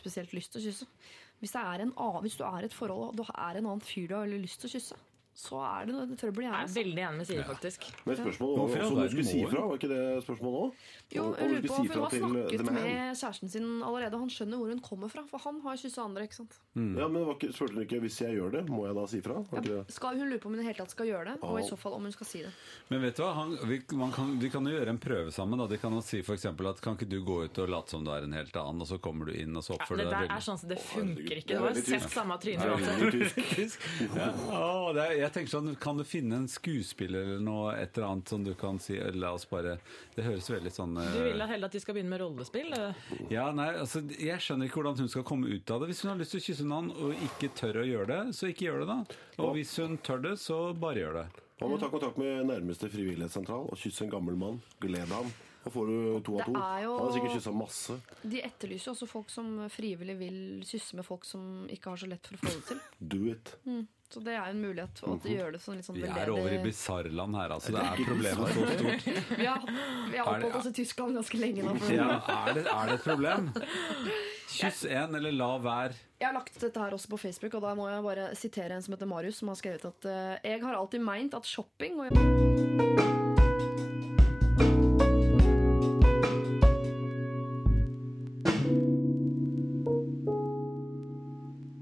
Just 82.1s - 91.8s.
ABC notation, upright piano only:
X:1
M:4/4
L:1/16
Q:"Swing 16ths" 1/4=74
K:C#m
V:1 name="Upright piano"
B3 ^A G2 B8 c2- | c3 B3 c6 z4 | B6 ^A2 G6 z2 |]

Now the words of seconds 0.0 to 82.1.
spesielt lyst til å kysse. Hvis, det er en annen, hvis du er i et forhold og du er en annen fyr du har veldig lyst til å kysse, så er det noe trøbbel i Jeg er veldig enig med Siri, faktisk. Men spørsmålet var Hvorfor også om du skulle si ifra. Var ikke det spørsmålet òg? Jo, jeg lurer på, si for Hun har snakket med kjæresten sin allerede. Han skjønner hvor hun kommer fra, for han har kyssa andre. ikke sant? Ja, men var ikke, spurte hun ikke hvis jeg gjør det, må jeg da si fra? Ja. Skal Hun lurer på om hun i det hele tatt skal gjøre det, og i så fall om hun skal si det. Men vet du hva, han, vi, man kan, de kan jo gjøre en prøve sammen. Da. De kan jo si for eksempel at kan ikke du gå ut og late som du er en helt annen, og så kommer du inn og så oppfører det du deg der veldig er sånn det funker ikke. Det er Du har sett samme tryne Det uansett. ja. Å, er, Jeg tenker sånn, Kan du finne en skuespiller eller noe et eller annet som du kan si La oss bare Det høres veldig sånn Du vil da heller at de skal begynne med rollespill? eh? Ja, nei, altså Jeg skjønner ikke hvordan hun skal komme ut av det. Hvis hun har lyst til å kysse noen og ikke tør å gjøre det, så ikke gjør det, da. Og hvis hun tør det, så bare gjør det. Man må ta kontakt med nærmeste frivillighetssentral og kysse en gammel mann. Gled ham. Da får du to av Det to. er jo- Han har sikkert kyssa masse. De etterlyser jo også folk som frivillig vil kysse med folk som ikke har så lett for å få det til. Do it. Så det er en mulighet for at de gjør det sånn litt sånn Vi er over i bisarrland her, altså. Det er problemet så stort. Vi har, vi har oppholdt oss i Tyskland ganske lenge nå. Ja, er, det, er det et problem? Kyss en, eller la være. Jeg har lagt dette her også på Facebook, og da må jeg bare sitere en som heter Marius, som har skrevet at eh, jeg har alltid meint at shopping, og